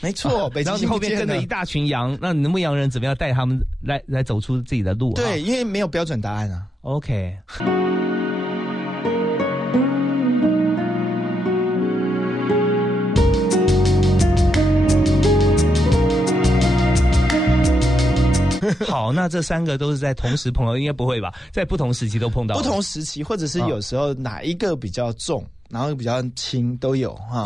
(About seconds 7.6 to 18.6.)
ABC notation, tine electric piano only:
X:1
M:4/4
L:1/8
Q:1/4=87
K:F#
V:1 name="Tine electric piano"
[F,A,CDG]8 | [F,G,A,B,D]4 [F,B,CDG]4 | [F,G,CDA]4- [F,G,CDA] [G,CDFc]3 | [F,CDAe]4- [F,CDAe] [F,CDEB]3 |]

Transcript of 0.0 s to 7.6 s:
没错，北极然后你星不见了后面跟着一。大群羊，那你的牧羊人怎么样带他们来来走出自己的路？对，因为没有标准答案啊，，OK，